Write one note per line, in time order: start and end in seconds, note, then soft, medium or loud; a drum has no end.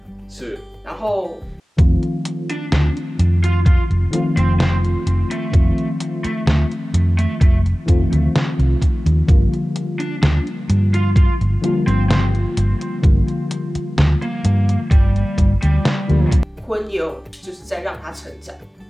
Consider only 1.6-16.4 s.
1.77 1.94 F1 medium
1.77 4.07 D#3 medium
1.77 4.07 F3 medium
1.77 4.08 A3 medium
1.77 4.08 C4 medium
1.77 4.08 F4 medium
1.77 kick loud
1.77 closed hi-hat soft
2.03 closed hi-hat soft
2.25 closed hi-hat medium
2.50 2.65 D4 medium
2.50 closed hi-hat soft
2.72 2.88 D2 medium
2.72 2.89 D4 medium
2.72 snare loud
2.72 closed hi-hat soft
2.97 closed hi-hat soft
3.19 3.77 F2 medium
3.19 closed hi-hat medium
3.44 3.58 F4 medium
3.44 closed hi-hat medium
3.66 3.82 F4 medium
3.66 kick loud
3.66 closed hi-hat soft
3.90 4.05 F1 medium
3.90 closed hi-hat soft
4.11 5.47 D#3 medium
4.11 5.48 F3 medium
4.11 5.48 A3 medium
4.11 5.49 C4 medium
4.11 5.49 F4 medium
4.11 closed hi-hat medium
4.37 4.94 F1 medium
4.37 4.52 C4 medium
4.37 closed hi-hat soft
4.60 4.76 C4 medium
4.60 snare loud
4.60 closed hi-hat soft
4.85 closed hi-hat soft
5.06 5.22 F1 medium
5.06 closed hi-hat medium
5.31 5.87 A3 medium
5.31 closed hi-hat medium
5.52 5.70 F1 medium
5.52 7.82 D#3 medium
5.52 7.82 F3 medium
5.52 7.82 A3 medium
5.52 7.83 C4 medium
5.52 7.83 F4 medium
5.52 kick loud
5.52 closed hi-hat medium
5.78 closed hi-hat soft
6.00 closed hi-hat medium
6.24 6.39 A3 medium
6.24 muted fingered electric bass stroke soft
6.24 closed hi-hat soft
6.47 6.63 D2 medium
6.47 6.63 A3 medium
6.47 snare loud
6.47 closed hi-hat soft
6.72 closed hi-hat soft
6.94 7.25 F2 medium
6.94 closed hi-hat medium
7.19 7.33 A3 medium
7.19 closed hi-hat medium
7.41 7.72 F1 medium
7.41 7.57 A3 medium
7.41 kick loud
7.41 closed hi-hat soft
7.66 closed hi-hat soft
7.86 8.04 F1 medium
7.86 9.22 D#3 medium
7.86 9.23 F3 medium
7.86 9.23 A3 medium
7.86 9.23 C4 medium
7.86 9.24 F4 medium
7.86 kick medium
7.86 closed hi-hat medium
8.12 8.27 D2 medium
8.12 closed hi-hat soft
8.35 snare loud
8.35 closed hi-hat medium
8.59 8.74 C2 medium
8.59 closed hi-hat soft
8.82 kick medium
8.82 closed hi-hat medium
9.06 9.21 D#2 medium
9.06 closed hi-hat medium
9.27 9.44 G1 medium
9.27 11.57 D3 medium
9.27 11.57 F3 medium
9.27 11.58 G3 medium
9.27 11.58 A#3 medium
9.27 11.58 F4 medium
9.27 kick loud
9.27 closed hi-hat soft
9.53 closed hi-hat soft
9.76 closed hi-hat medium
9.99 10.14 D4 medium
9.99 closed hi-hat soft
10.23 10.38 D2 medium
10.23 10.38 D4 medium
10.23 snare loud
10.23 closed hi-hat soft
10.47 closed hi-hat soft
10.70 11.27 G2 medium
10.70 closed hi-hat medium
10.94 11.09 F4 medium
10.94 closed hi-hat soft
11.16 11.32 F4 medium
11.16 kick loud
11.16 closed hi-hat soft
11.41 11.55 G1 medium
11.41 closed hi-hat soft
11.62 12.98 D3 medium
11.62 12.98 F3 medium
11.62 12.98 G3 medium
11.62 12.99 A#3 medium
11.62 12.99 F4 medium
11.62 closed hi-hat medium
11.87 12.44 G1 medium
11.87 12.02 C4 medium
11.87 closed hi-hat soft
12.10 12.25 C4 medium
12.10 snare loud
12.10 closed hi-hat soft
12.35 closed hi-hat soft
12.57 12.73 G1 medium
12.57 closed hi-hat medium
12.81 closed hi-hat soft
13.02 13.19 G1 loud
13.02 15.32 D3 medium
13.02 15.32 F3 medium
13.02 15.32 G3 medium
13.02 15.33 A#3 medium
13.02 15.33 F4 medium
13.02 kick loud
13.02 closed hi-hat soft
13.28 closed hi-hat soft
13.51 closed hi-hat medium
13.75 muted fingered electric bass stroke soft
13.75 closed hi-hat soft
13.98 14.14 D2 medium
13.98 snare loud
13.98 closed hi-hat soft
14.22 14.78 A#3 medium
14.22 closed hi-hat soft
14.45 14.76 G2 medium
14.45 closed hi-hat medium
14.69 closed hi-hat soft
14.91 15.22 G1 medium
14.91 15.48 G3 medium
14.91 kick loud
14.91 closed hi-hat soft
15.16 closed hi-hat soft
15.38 15.54 G1 medium
15.38 kick medium
15.38 closed hi-hat medium
15.62 15.78 D2 medium
15.62 16.32 G3 medium
15.62 closed hi-hat soft
15.85 snare loud
15.85 closed hi-hat soft
16.08 16.24 D2 medium
16.08 16.38 D3 medium
16.08 16.38 F3 medium
16.08 16.38 G3 medium
16.08 16.38 A#3 medium
16.08 16.39 F4 medium
16.08 closed hi-hat soft
16.31 kick medium
16.31 closed hi-hat medium